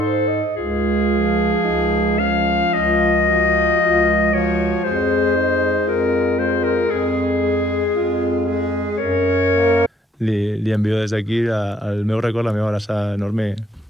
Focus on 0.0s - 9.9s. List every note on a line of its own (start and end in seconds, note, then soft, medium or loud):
0.00 0.43 G#2 medium
0.00 0.40 A4 medium
0.00 0.29 C5 medium
0.28 0.56 D#5 medium
0.56 1.51 C#2 medium
0.56 1.66 F4 medium
0.56 2.21 G#4 medium
1.11 2.17 F3 medium
1.64 2.60 C#2 medium
1.64 2.21 D#4 medium
2.19 3.26 F3 medium
2.19 2.75 C#4 medium
2.19 2.75 F5 medium
2.73 3.69 C#2 medium
2.73 3.29 F4 medium
2.73 4.35 D#5 loud
3.28 4.31 F3 medium
3.28 3.81 F#4 medium
3.80 4.72 C#2 medium
3.80 4.17 F4 medium
4.33 4.83 F3 medium
4.33 4.86 F#4 medium
4.33 4.86 C#5 medium
4.84 5.75 F2 medium
4.84 5.35 G#3 medium
4.84 5.37 G#4 medium
4.84 5.87 C5 medium
5.36 6.36 G#3 medium
5.36 5.89 D#4 medium
5.87 6.78 F2 medium
5.87 6.92 F4 medium
5.87 6.40 A#4 medium
6.38 7.25 G#3 medium
6.38 6.65 C5 medium
6.63 6.92 A#4 loud
6.91 7.83 F2 medium
6.91 7.68 G#4 medium
6.91 8.47 G#4 medium
7.42 8.44 G#3 medium
7.95 8.86 F2 medium
7.95 8.43 F4 medium
8.46 8.98 G#3 medium
8.46 9.00 G#4 medium
8.98 9.87 F#2 medium
8.98 9.87 A#4 loud
8.98 9.87 C#5 loud
9.50 9.87 A#3 medium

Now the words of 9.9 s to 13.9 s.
li, li envio des d'aquí la- el meu record, la meva abraçada enorme